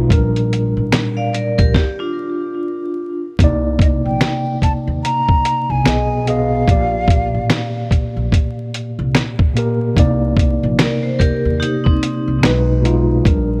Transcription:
Already playing: B2 G#3 D#4 F4 B4
0.08 A#1 A#2 G3 D4, kick, closed hi-hat
0.13 A#4
0.36 closed hi-hat
0.53 closed hi-hat
0.77 A1
0.92 finger snap, snare, closed hi-hat
1.17 D5 F5
1.33 A#4 D5, closed hi-hat
1.58 A#1 G4 A#4, kick, closed hi-hat
1.74 G4, kick, snare
1.99 D4 F4
3.39 C2 C3 A#3 D#4, kick, closed hi-hat
3.44 D5
3.79 D#5, kick, closed hi-hat
4.05 A#1 G5
4.21 finger snap, snare, closed hi-hat
4.62 A5, kick, closed hi-hat
4.87 D#2
5.04 A#5, closed hi-hat
5.29 kick
5.45 closed hi-hat
5.70 C2 G#5
5.84 B1 B2 B3 G#4, finger snap, snare, closed hi-hat
5.89 D#5
6.25 B2 B3 G#4 F5, closed hi-hat
6.30 D#5
6.66 A#1 A#2 A#3 G4, kick, closed hi-hat
6.71 D5
7.08 kick, closed hi-hat
7.34 A1
7.50 finger snap, snare, closed hi-hat
7.91 kick, closed hi-hat
8.16 A#1
8.32 kick, closed hi-hat
8.74 closed hi-hat
8.99 C2
9.15 finger snap, snare, closed hi-hat
9.39 kick
9.54 A#2 A#3 G4, closed hi-hat
9.59 A#4
9.95 C2 C3 A#3 D#4, kick, closed hi-hat
10.00 D5
10.37 kick, closed hi-hat
10.63 A#1
10.79 A#4 D5, finger snap, snare, closed hi-hat
11.03 C5
11.19 G4 A#4, kick, closed hi-hat
11.45 D#2
11.60 D#4 G4, closed hi-hat
11.84 C4 D#4, kick
12.03 closed hi-hat
12.28 C2
12.41 B1 B2 G#3 D#4, finger snap, snare
12.45 B4, closed hi-hat
12.82 B2 G#3 D#4, closed hi-hat
12.86 F4
13.23 A#1 A#2 G3 D4, kick, closed hi-hat
13.28 A#4

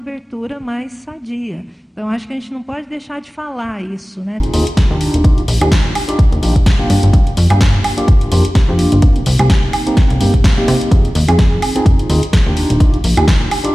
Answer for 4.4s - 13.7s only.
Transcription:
Already playing: C4 D#4 F4 G#4
4.43 closed hi-hat
4.53 D#2 C4 D#4 F4 G#4, open hi-hat
4.67 closed hi-hat
4.77 kick, snare, closed hi-hat
4.90 D#2 D4 D#4 F4 G4
5.01 open hi-hat
5.14 D#1, closed hi-hat
5.24 D4 D#4 F4 G4, kick, closed hi-hat
5.38 A#1, closed hi-hat
5.48 A#1, open hi-hat
5.61 D#2 D4 D#4 F4 G4, closed hi-hat, high woodblock
5.72 kick, snare, closed hi-hat
5.95 open hi-hat, high woodblock
6.08 D4 D#4 F4 G4, closed hi-hat
6.19 kick, closed hi-hat
6.32 D#2, closed hi-hat
6.42 A#1 D4 D#4 F4 G4, open hi-hat
6.56 kick, closed hi-hat
6.66 kick, snare, closed hi-hat
6.79 A#3 D4 F4 G4
6.90 G2, open hi-hat
7.03 G1, closed hi-hat
7.13 G2 A#3 D4 F4 G4, kick, closed hi-hat
7.27 closed hi-hat
7.37 F2, open hi-hat
7.50 G2 A#3 D4 F4 G4, closed hi-hat, high woodblock
7.61 kick, snare, closed hi-hat
7.84 open hi-hat, high woodblock
7.97 A#3 D4 F4 G4, closed hi-hat
8.08 G1, kick, closed hi-hat
8.21 closed hi-hat
8.31 F2 A#3 D4 F4 G4, open hi-hat
8.45 closed hi-hat
8.55 kick, snare, closed hi-hat
8.68 F2 A#3 D4 F4 G4
8.79 open hi-hat
8.92 G1, closed hi-hat
9.02 A#3 C4 D#4 G4, kick, closed hi-hat
9.16 C2, closed hi-hat
9.26 C2, open hi-hat
9.39 C2 A#3 C4 D#4 G4, closed hi-hat, high woodblock
9.50 kick, snare, closed hi-hat
9.73 open hi-hat, high woodblock
9.86 A#3 C4 D#4 G4, closed hi-hat
9.97 kick, snare, closed hi-hat
10.10 C2, closed hi-hat
10.20 G2 A#3 C4 D#4 G4, open hi-hat
10.34 kick, closed hi-hat
10.44 kick, snare, closed hi-hat
10.57 A#3 C4 D#4 G4
10.68 C3, open hi-hat
10.81 closed hi-hat
10.91 F2 C4 D#4 F4 G#4, kick, closed hi-hat
11.05 closed hi-hat
11.15 D#2, open hi-hat
11.28 F2 C4 D#4 F4 G#4, closed hi-hat, high woodblock
11.39 kick, snare, closed hi-hat
11.62 open hi-hat, high woodblock
11.75 C4 D#4 F4 G#4, closed hi-hat
11.86 F1, kick, closed hi-hat
11.99 closed hi-hat
12.09 D#2 C4 D#4 F4 G#4, open hi-hat
12.23 closed hi-hat
12.33 kick, snare, closed hi-hat
12.46 D#2 D4 D#4 F4 G4
12.57 open hi-hat
12.70 D#1, closed hi-hat
12.80 D4 D#4 F4 G4, kick, closed hi-hat
12.94 A#1, closed hi-hat
13.04 A#1, open hi-hat
13.17 D#2 D4 D#4 F4 G4, closed hi-hat, high woodblock
13.28 kick, snare, closed hi-hat
13.51 open hi-hat, high woodblock
13.64 D4 D#4 F4 G4, closed hi-hat

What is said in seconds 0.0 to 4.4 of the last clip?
abertura mais sadia. Então, acho que a gente não pode deixar de falar isso, né?